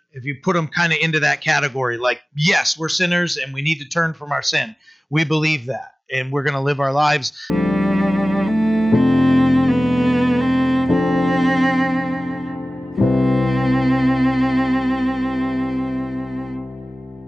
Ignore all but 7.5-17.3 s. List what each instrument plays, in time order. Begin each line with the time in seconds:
Already playing: upright piano D2 A2 F3 C4 D4 A4
7.51 cello G3
8.46 cello A3
8.92 upright piano F2 C3 F3 A3 D4 A4, cello C4
9.68 cello B3
10.40 cello C4
10.88 upright piano F3 C4 D4 A4, cello C4
12.97 upright piano C2 G3 C4 E4, cello C4
13.03 upright piano B4